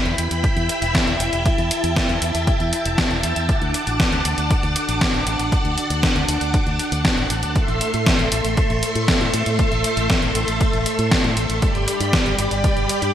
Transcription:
Already playing: E4 E5 G5 B5
0.05 E2, closed hi-hat
0.18 E2, closed hi-hat
0.31 E2, closed hi-hat
0.44 kick, closed hi-hat
0.56 E2, closed hi-hat
0.69 closed hi-hat
0.82 E1, closed hi-hat
0.95 kick, snare, closed hi-hat
1.07 E1, closed hi-hat
1.20 E1, closed hi-hat
1.33 E1, closed hi-hat
1.45 A5, kick, closed hi-hat
1.58 E2, closed hi-hat
1.71 closed hi-hat
1.84 E2, closed hi-hat
1.96 kick, snare, closed hi-hat
2.09 E2, closed hi-hat
2.22 E2, closed hi-hat
2.35 E2, closed hi-hat
2.47 kick, closed hi-hat
2.60 E2, closed hi-hat
2.73 closed hi-hat
2.85 E1, closed hi-hat
2.98 kick, snare, closed hi-hat
3.11 E1, closed hi-hat
3.23 E2, closed hi-hat
3.36 E2, closed hi-hat
3.49 D4 D5 F#5, kick, closed hi-hat
3.62 D2, closed hi-hat
3.74 closed hi-hat
3.87 A1, closed hi-hat
4.00 kick, snare, closed hi-hat
4.12 D2, closed hi-hat
4.25 D2, closed hi-hat
4.38 D2, closed hi-hat
4.51 kick, closed hi-hat
4.63 D2, closed hi-hat
4.76 closed hi-hat
4.89 A1, closed hi-hat
5.01 kick, snare, closed hi-hat
5.14 A1, closed hi-hat
5.27 A1, closed hi-hat
5.39 A1, closed hi-hat
5.52 kick, closed hi-hat
5.65 D2, closed hi-hat
5.78 closed hi-hat
5.90 D2, closed hi-hat
6.03 kick, snare, closed hi-hat
6.16 D2, closed hi-hat
6.28 D2, closed hi-hat
6.41 D2, closed hi-hat
6.54 kick, closed hi-hat
6.66 D2, closed hi-hat
6.79 closed hi-hat
6.92 D2, closed hi-hat
7.05 kick, snare, closed hi-hat
7.17 A1, closed hi-hat
7.30 A1, closed hi-hat
7.43 D2, closed hi-hat
7.56 A3 A4 E5 C6, kick, closed hi-hat
7.68 A1, closed hi-hat
7.81 closed hi-hat
7.94 A2, closed hi-hat
8.06 kick, snare, closed hi-hat
8.19 A1, closed hi-hat
8.32 A1, closed hi-hat
8.45 A1, closed hi-hat
8.57 kick, closed hi-hat
8.70 A1, closed hi-hat
8.83 closed hi-hat
8.95 A2, closed hi-hat
9.08 kick, snare, closed hi-hat
9.21 A2, closed hi-hat
9.34 A2, closed hi-hat
9.46 A2, closed hi-hat
9.59 kick, closed hi-hat
9.72 A1, closed hi-hat
9.84 closed hi-hat
9.97 A1, closed hi-hat
10.10 kick, snare, closed hi-hat
10.22 A1, closed hi-hat
10.35 A1, closed hi-hat
10.48 A1, closed hi-hat
10.61 kick, closed hi-hat
10.73 A1, closed hi-hat
10.86 closed hi-hat
10.99 A2, closed hi-hat
11.11 kick, snare, closed hi-hat
11.24 A2, closed hi-hat
11.37 A1, closed hi-hat
11.50 A1, closed hi-hat
11.62 G3 G4 D5 B5, kick, closed hi-hat
11.75 G1, closed hi-hat
11.88 closed hi-hat
12.00 G2, closed hi-hat
12.13 kick, snare, closed hi-hat
12.26 G1, closed hi-hat
12.38 G1, closed hi-hat
12.51 G1, closed hi-hat
12.64 kick, closed hi-hat
12.77 G1, closed hi-hat
12.89 closed hi-hat
13.02 G2, closed hi-hat

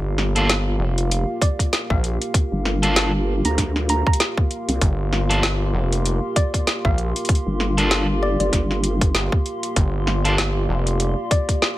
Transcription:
Already playing: G1 A#3 F4 G4 A#4 F5 A#5
0.18 snare
0.36 A#3 D4 F4 A4 C6, closed hi-hat
0.50 snare, closed hi-hat
0.79 F1
0.98 closed hi-hat
1.11 closed hi-hat
1.42 D5, kick, closed hi-hat
1.59 kick, closed hi-hat
1.73 snare, closed hi-hat
1.90 A#1 F5, kick
2.04 closed hi-hat
2.22 closed hi-hat
2.34 kick, closed hi-hat
2.52 G1
2.65 snare
2.83 A#3 D4 F4 A4, closed hi-hat
2.96 snare, closed hi-hat
3.45 D2 A#5, closed hi-hat
3.58 kick, snare, closed hi-hat
3.76 snare
3.89 A#5, closed hi-hat
4.07 A#5, kick
4.13 closed hi-hat
4.20 snare, closed hi-hat
4.37 kick
4.51 closed hi-hat
4.68 C2, closed hi-hat
4.81 G1, kick, closed hi-hat
5.13 snare
5.30 A#3 D4 F4 A4, closed hi-hat
5.43 snare, closed hi-hat
5.74 F1
5.92 closed hi-hat
6.06 closed hi-hat
6.36 D5, kick, closed hi-hat
6.54 kick, closed hi-hat
6.67 snare, closed hi-hat
6.85 A#1 F5, kick
6.98 closed hi-hat
7.16 closed hi-hat
7.25 closed hi-hat
7.29 kick, closed hi-hat
7.35 closed hi-hat
7.46 G1
7.60 snare
7.78 A#3 D4 F4 A4, closed hi-hat
7.91 snare, closed hi-hat
8.23 D5
8.39 G1 D5, closed hi-hat
8.52 G1, kick, snare, closed hi-hat
8.71 snare
8.84 closed hi-hat
9.01 kick, closed hi-hat
9.15 G1, snare, closed hi-hat
9.32 kick
9.46 closed hi-hat
9.63 closed hi-hat
9.76 G1 D5, kick, closed hi-hat
10.07 snare
10.25 A#3 D4 F4 A4, closed hi-hat
10.38 snare, closed hi-hat
10.69 F1
10.87 closed hi-hat
11.00 closed hi-hat
11.31 D5, kick, closed hi-hat
11.49 kick, closed hi-hat
11.62 snare

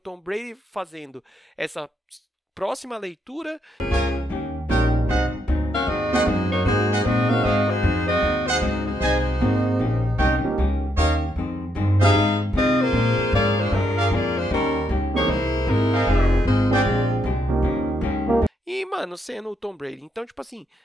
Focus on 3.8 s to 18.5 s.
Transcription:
Already playing: F3 A#3 C#4 G#4
3.89 C#2 A#2 F3 G#3 C#4 A#4 C#5 F5 G#5
4.29 D#2 D#3 A#3 C#4 G4
4.69 A#1 D#3 G3 A#3 C#4 D#4 F4 G4 A#4 C#5 D#5 G5
5.08 C2 G#2 F#3 C4 D#4 G#4 C5 D#5 F#5
5.34 muted upright bass stroke
5.48 D2 G#2 F#3 C4 D#4
5.74 C#4 F#4 A#4 F5
5.87 D#2 G#2 F#3 C4 D#4 F#4 G#4 D#5
6.12 G#3 A#3 C4 D#4 F#4 G#4 C5 D#5 F#5
6.26 F#2 G#2 F#3 G#3 C4 D#4 F#4 C5
6.51 A#3 D#4 F#4 C#5
6.64 G#2 F#3 G#3 A#3 C4 D#4 F#4 C5
6.91 G#4 C5 D#5 F#5
7.03 G#2 A#2 F#3 C4 D#4 F#4 G#4 D#5
7.29 G#3 A#3 C4 C#4 D#4 F#4 A#4 F5
7.43 G#2 F#3 C4 D#4 F#4 G#4 C5 D#5 F5
7.68 G#3 D#4 F#4 C5
7.82 F2 G#2 F#3 C4 D#4
8.07 C4 F#4 G#4 D#5
8.21 D#2 G#2 F#3 C4 D#4
8.46 G#3 D#4 F#4 G#4 C5 D#5 F#5
8.61 C#2 G#2 F#3 C4 D#4
8.86 G#3 D#4 F#4 C5
9.01 C2 G#2 F#3 C4 D#4 G#4 C5 D#5 G#5
9.40 G#1 G#2 F#3 G#3 A#3 C4 D#4 F#4
9.79 A#1 D#3 A#3 C#4 G4
10.18 C2 D#3 A#3 C#4 G4 A#4 C#5 D#5 G5
10.44 F3 A#3 C#4 D#4 G4, muted upright bass stroke
10.58 C#2 D#3 A#3 C#4 G4
10.97 D#2 D#3 A#3 C#4 G4 A#4 C#5 D#5 F5
11.36 F2 D#3 G#3 C4
11.75 F2 G2 D#3 G#3 C4
12.00 F3 G#3 C4 D#4 G4 G#4 C5 D#5 F5
12.14 F2 G#2 D#3 G#3 C4
12.53 F2 C3 D#3 G#3 C4 F4 G#4 D#5
12.81 A#3 F4 G#4 C5
12.93 A#2 F3 G#3 A#3 C4 D4 G#4
13.18 muted upright bass stroke
13.32 G#2 A#2 F3 G#3 A#3 D4 F4 G#4 A#4 D5 F5
13.59 G#3 D4 F4 C5
13.71 G2 A#2 F3 G#3 D4 F4 G#4 A#4
13.97 G#4 A#4 D5 F5
14.10 F2 A#2 F3 G#3 A#3 D4 F4 G#4 D5
14.37 G#3 D4 F4 C5
14.50 D#2 D#3 G3 A#3 C#4 D#4 G4 A#4
14.89 C#2 D#3 A#3 C#4 G4
15.14 E3 A#3 C4 D#4 G4 G#4 C#5
15.26 C2 C3 G#3 A#3 E4 G#4 C5
15.67 G#1 C3 G#3 A#3 D#4 E4 A#4
15.94 G#4 C5 D#5 F5
16.07 F1 F2 D#3 F3 G#3 C4 D#4 G#4
16.45 G#1 F2 D#3 G#3 C4 D#4 F4 C5
16.70 F3 G#3 C4 D4 F4 G#4 C5 D5 G5
16.85 A#1 A#2 G#3 D4 G4
17.24 C2 A#2 G#3 D4 G4
17.49 F3 A#3 C#4 D#4 G4
17.62 D#2 D#3 A#3 C#4 G4
18.01 C#2 D#3 A#3 C#4 G4
18.28 F3 A#3 C#4 D#4 G4
18.42 F2 D#3 A#3 C#4 G4

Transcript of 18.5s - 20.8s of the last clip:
e, mano, sendo o Tom Brady. Então, tipo assim,